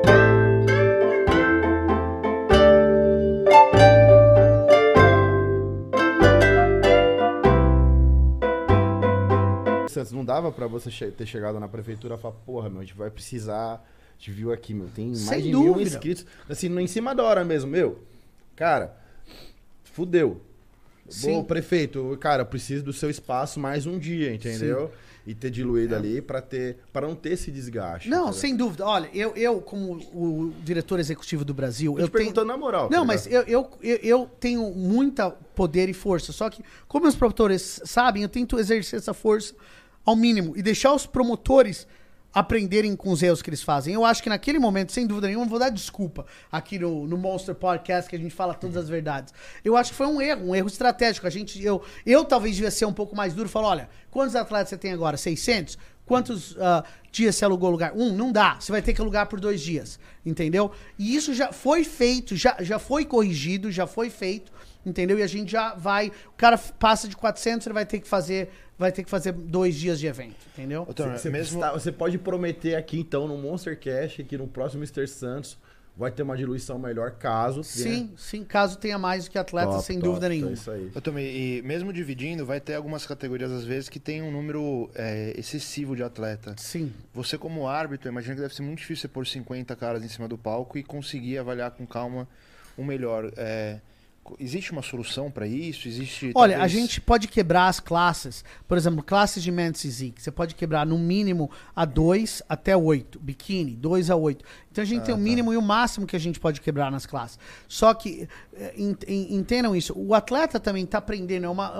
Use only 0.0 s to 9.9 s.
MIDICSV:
0, 0, Header, 1, 5, 480
1, 0, Start_track
1, 0, Key_signature, 0, "major"
1, 0, Tempo, 617920
1, 35, Time_signature, 4, 2, 24, 8
1, 7671, End_track
2, 0, Start_track
2, 0, Title_t, "Resonator guitar played with a steel bar"
2, 0, Program_c, 0, 25
2, 52, Note_on_c, 0, 72, 72
2, 57, Note_on_c, 0, 76, 94
2, 491, Note_off_c, 0, 72, 0
2, 524, Note_on_c, 0, 69, 52
2, 528, Note_on_c, 0, 74, 71
2, 537, Note_off_c, 0, 76, 0
2, 901, Note_off_c, 0, 74, 0
2, 901, Note_on_c, 0, 72, 71
2, 967, Note_off_c, 0, 69, 0
2, 1014, Note_off_c, 0, 72, 0
2, 1019, Note_on_c, 0, 69, 58
2, 1019, Note_on_c, 0, 72, 68
2, 1453, Note_off_c, 0, 72, 0
2, 1454, Note_off_c, 0, 69, 0
2, 1965, Note_on_c, 0, 69, 66
2, 1969, Note_on_c, 0, 74, 80
2, 2676, Note_off_c, 0, 69, 0
2, 2725, Note_on_c, 0, 77, 76
2, 2730, Note_off_c, 0, 74, 0
2, 2742, Note_on_c, 0, 81, 94
2, 2778, Note_off_c, 0, 77, 0
2, 2793, Note_off_c, 0, 81, 0
2, 2926, Note_on_c, 0, 74, 74
2, 2946, Note_on_c, 0, 79, 97
2, 3636, Note_off_c, 0, 74, 0
2, 3653, Note_on_c, 0, 74, 59
2, 3670, Note_on_c, 0, 77, 85
2, 3698, Note_off_c, 0, 79, 0
2, 3850, Note_off_c, 0, 74, 0
2, 3859, Note_off_c, 0, 77, 0
2, 3860, Note_on_c, 0, 72, 59
2, 3877, Note_on_c, 0, 76, 75
2, 4313, Note_off_c, 0, 72, 0
2, 4321, Note_off_c, 0, 76, 0
2, 4638, Note_on_c, 0, 69, 56
2, 4654, Note_on_c, 0, 72, 69
2, 4824, Note_off_c, 0, 69, 0
2, 4838, Note_on_c, 0, 71, 70
2, 4843, Note_off_c, 0, 72, 0
2, 4846, Note_on_c, 0, 74, 87
2, 4959, Note_off_c, 0, 71, 0
2, 4975, Note_on_c, 0, 72, 65
2, 4976, Note_off_c, 0, 74, 0
2, 4984, Note_on_c, 0, 76, 98
2, 5291, Note_off_c, 0, 72, 0
2, 5304, Note_off_c, 0, 76, 0
2, 5307, Note_on_c, 0, 74, 70
2, 5313, Note_on_c, 0, 77, 91
2, 5657, Note_off_c, 0, 74, 0
2, 5660, Note_off_c, 0, 77, 0
2, 7671, End_track
3, 0, Start_track
3, 0, Title_t, "Vibraphone"
3, 0, Program_c, 1, 11
3, 41, Note_on_c, 1, 67, 82
3, 485, Note_off_c, 1, 67, 0
3, 521, Note_on_c, 1, 67, 68
3, 965, Note_off_c, 1, 67, 0
3, 1003, Note_on_c, 1, 64, 60
3, 1445, Note_off_c, 1, 64, 0
3, 1962, Note_on_c, 1, 67, 80
3, 2674, Note_off_c, 1, 67, 0
3, 2718, Note_on_c, 1, 72, 77
3, 2808, Note_off_c, 1, 72, 0
3, 2926, Note_on_c, 1, 74, 80
3, 3636, Note_off_c, 1, 74, 0
3, 3684, Note_on_c, 1, 69, 67
3, 3867, Note_off_c, 1, 69, 0
3, 3873, Note_on_c, 1, 67, 67
3, 4319, Note_off_c, 1, 67, 0
3, 4651, Note_on_c, 1, 64, 64
3, 4831, Note_off_c, 1, 64, 0
3, 4841, Note_on_c, 1, 65, 69
3, 4961, Note_off_c, 1, 65, 0
3, 4980, Note_on_c, 1, 67, 73
3, 5314, Note_on_c, 1, 71, 74
3, 5316, Note_off_c, 1, 67, 0
3, 5660, Note_off_c, 1, 71, 0
3, 7671, End_track
4, 0, Start_track
4, 0, Title_t, "Ukulele"
4, 0, Program_c, 2, 24
4, 54, Note_on_c, 2, 67, 71
4, 59, Note_on_c, 2, 60, 70
4, 60, Note_on_c, 2, 64, 72
4, 63, Note_on_c, 2, 69, 81
4, 779, Note_off_c, 2, 67, 0
4, 782, Note_off_c, 2, 69, 0
4, 782, Note_on_c, 2, 69, 57
4, 783, Note_off_c, 2, 64, 0
4, 791, Note_off_c, 2, 60, 0
4, 792, Note_on_c, 2, 64, 46
4, 800, Note_on_c, 2, 60, 41
4, 984, Note_off_c, 2, 60, 0
4, 984, Note_off_c, 2, 69, 0
4, 987, Note_off_c, 2, 64, 0
4, 988, Note_on_c, 2, 67, 59
4, 994, Note_on_c, 2, 60, 59
4, 996, Note_on_c, 2, 64, 67
4, 1007, Note_on_c, 2, 69, 68
4, 1254, Note_off_c, 2, 69, 0
4, 1259, Note_off_c, 2, 67, 0
4, 1262, Note_off_c, 2, 60, 0
4, 1263, Note_on_c, 2, 69, 54
4, 1264, Note_off_c, 2, 64, 0
4, 1272, Note_on_c, 2, 64, 47
4, 1278, Note_on_c, 2, 60, 45
4, 1458, Note_off_c, 2, 60, 0
4, 1461, Note_off_c, 2, 64, 0
4, 1462, Note_on_c, 2, 67, 55
4, 1468, Note_on_c, 2, 60, 53
4, 1469, Note_off_c, 2, 69, 0
4, 1471, Note_on_c, 2, 64, 52
4, 1479, Note_on_c, 2, 69, 60
4, 1727, Note_off_c, 2, 69, 0
4, 1736, Note_off_c, 2, 64, 0
4, 1736, Note_off_c, 2, 67, 0
4, 1736, Note_on_c, 2, 69, 57
4, 1739, Note_off_c, 2, 60, 0
4, 1745, Note_on_c, 2, 64, 54
4, 1750, Note_on_c, 2, 60, 53
4, 1926, Note_off_c, 2, 69, 0
4, 1933, Note_off_c, 2, 64, 0
4, 1936, Note_on_c, 2, 69, 71
4, 1941, Note_off_c, 2, 60, 0
4, 1943, Note_on_c, 2, 67, 78
4, 1944, Note_on_c, 2, 62, 78
4, 1947, Note_on_c, 2, 74, 78
4, 2681, Note_off_c, 2, 74, 0
4, 2690, Note_on_c, 2, 74, 56
4, 2692, Note_off_c, 2, 69, 0
4, 2695, Note_off_c, 2, 67, 0
4, 2695, Note_on_c, 2, 67, 47
4, 2696, Note_off_c, 2, 62, 0
4, 2707, Note_on_c, 2, 62, 43
4, 2887, Note_off_c, 2, 67, 0
4, 2888, Note_off_c, 2, 62, 0
4, 2890, Note_on_c, 2, 69, 62
4, 2894, Note_off_c, 2, 74, 0
4, 2897, Note_on_c, 2, 62, 64
4, 2901, Note_on_c, 2, 67, 75
4, 2903, Note_on_c, 2, 74, 65
4, 3161, Note_off_c, 2, 74, 0
4, 3169, Note_off_c, 2, 69, 0
4, 3170, Note_off_c, 2, 67, 0
4, 3170, Note_on_c, 2, 74, 53
4, 3173, Note_off_c, 2, 62, 0
4, 3180, Note_on_c, 2, 67, 48
4, 3184, Note_on_c, 2, 62, 45
4, 3379, Note_off_c, 2, 62, 0
4, 3379, Note_off_c, 2, 67, 0
4, 3382, Note_on_c, 2, 69, 46
4, 3384, Note_off_c, 2, 74, 0
4, 3388, Note_on_c, 2, 62, 53
4, 3388, Note_on_c, 2, 67, 55
4, 3396, Note_on_c, 2, 74, 54
4, 3628, Note_off_c, 2, 74, 0
4, 3636, Note_off_c, 2, 67, 0
4, 3638, Note_on_c, 2, 74, 53
4, 3643, Note_off_c, 2, 69, 0
4, 3644, Note_off_c, 2, 62, 0
4, 3646, Note_on_c, 2, 67, 45
4, 3654, Note_on_c, 2, 62, 42
4, 3832, Note_off_c, 2, 67, 0
4, 3842, Note_on_c, 2, 67, 66
4, 3844, Note_off_c, 2, 62, 0
4, 3847, Note_on_c, 2, 60, 81
4, 3850, Note_off_c, 2, 74, 0
4, 3850, Note_on_c, 2, 64, 79
4, 3853, Note_on_c, 2, 72, 75
4, 4598, Note_off_c, 2, 72, 0
4, 4604, Note_off_c, 2, 64, 0
4, 4607, Note_on_c, 2, 72, 55
4, 4608, Note_off_c, 2, 60, 0
4, 4613, Note_on_c, 2, 64, 42
4, 4622, Note_on_c, 2, 60, 42
4, 4811, Note_off_c, 2, 67, 0
4, 4814, Note_on_c, 2, 67, 62
4, 4819, Note_off_c, 2, 60, 0
4, 4822, Note_off_c, 2, 64, 0
4, 4822, Note_off_c, 2, 72, 0
4, 4822, Note_on_c, 2, 62, 64
4, 4825, Note_on_c, 2, 65, 67
4, 4829, Note_on_c, 2, 71, 71
4, 5087, Note_off_c, 2, 65, 0
4, 5091, Note_off_c, 2, 67, 0
4, 5095, Note_off_c, 2, 62, 0
4, 5096, Note_on_c, 2, 65, 50
4, 5099, Note_off_c, 2, 71, 0
4, 5106, Note_on_c, 2, 62, 44
4, 5301, Note_off_c, 2, 62, 0
4, 5303, Note_off_c, 2, 65, 0
4, 5303, Note_on_c, 2, 67, 48
4, 5310, Note_on_c, 2, 62, 53
4, 5312, Note_on_c, 2, 65, 46
4, 5318, Note_on_c, 2, 71, 56
4, 5569, Note_off_c, 2, 71, 0
4, 5576, Note_off_c, 2, 67, 0
4, 5578, Note_on_c, 2, 71, 48
4, 5579, Note_off_c, 2, 62, 0
4, 5581, Note_off_c, 2, 65, 0
4, 5592, Note_on_c, 2, 65, 45
4, 5596, Note_on_c, 2, 62, 39
4, 5775, Note_on_c, 2, 67, 77
4, 5776, Note_off_c, 2, 71, 0
4, 5778, Note_off_c, 2, 62, 0
4, 5781, Note_off_c, 2, 65, 0
4, 5782, Note_on_c, 2, 60, 75
4, 5784, Note_on_c, 2, 64, 82
4, 5785, Note_on_c, 2, 71, 83
4, 6531, Note_off_c, 2, 71, 0
4, 6533, Note_off_c, 2, 67, 0
4, 6540, Note_on_c, 2, 71, 57
4, 6544, Note_off_c, 2, 64, 0
4, 6547, Note_on_c, 2, 64, 48
4, 6552, Note_off_c, 2, 60, 0
4, 6555, Note_on_c, 2, 60, 44
4, 6738, Note_off_c, 2, 60, 0
4, 6745, Note_on_c, 2, 67, 69
4, 6747, Note_off_c, 2, 64, 0
4, 6747, Note_on_c, 2, 60, 68
4, 6751, Note_off_c, 2, 71, 0
4, 6756, Note_on_c, 2, 64, 76
4, 6759, Note_on_c, 2, 71, 71
4, 6999, Note_off_c, 2, 71, 0
4, 7005, Note_off_c, 2, 64, 0
4, 7008, Note_on_c, 2, 71, 58
4, 7013, Note_off_c, 2, 60, 0
4, 7015, Note_on_c, 2, 64, 48
4, 7019, Note_off_c, 2, 67, 0
4, 7023, Note_on_c, 2, 60, 45
4, 7219, Note_off_c, 2, 64, 0
4, 7221, Note_off_c, 2, 60, 0
4, 7221, Note_on_c, 2, 67, 55
4, 7226, Note_off_c, 2, 71, 0
4, 7229, Note_on_c, 2, 64, 58
4, 7230, Note_on_c, 2, 60, 56
4, 7235, Note_on_c, 2, 71, 64
4, 7495, Note_off_c, 2, 71, 0
4, 7498, Note_off_c, 2, 67, 0
4, 7502, Note_off_c, 2, 60, 0
4, 7502, Note_off_c, 2, 64, 0
4, 7504, Note_on_c, 2, 71, 58
4, 7510, Note_on_c, 2, 64, 56
4, 7518, Note_on_c, 2, 60, 47
4, 7671, Note_off_c, 2, 60, 0
4, 7671, Note_off_c, 2, 64, 0
4, 7671, Note_off_c, 2, 71, 0
4, 7671, End_track
5, 0, Start_track
5, 0, Title_t, "Upright bass"
5, 0, Program_c, 3, 32
5, 28, Note_on_c, 3, 33, 96
5, 653, Note_off_c, 3, 33, 0
5, 987, Note_on_c, 3, 40, 88
5, 1611, Note_off_c, 3, 40, 0
5, 1950, Note_on_c, 3, 38, 98
5, 2573, Note_off_c, 3, 38, 0
5, 2900, Note_on_c, 3, 33, 95
5, 3526, Note_off_c, 3, 33, 0
5, 3856, Note_on_c, 3, 31, 101
5, 4484, Note_off_c, 3, 31, 0
5, 4825, Note_on_c, 3, 31, 82
5, 5450, Note_off_c, 3, 31, 0
5, 5785, Note_on_c, 3, 36, 92
5, 6412, Note_off_c, 3, 36, 0
5, 6747, Note_on_c, 3, 43, 84
5, 7375, Note_off_c, 3, 43, 0
5, 7671, End_track
0, 0, End_of_file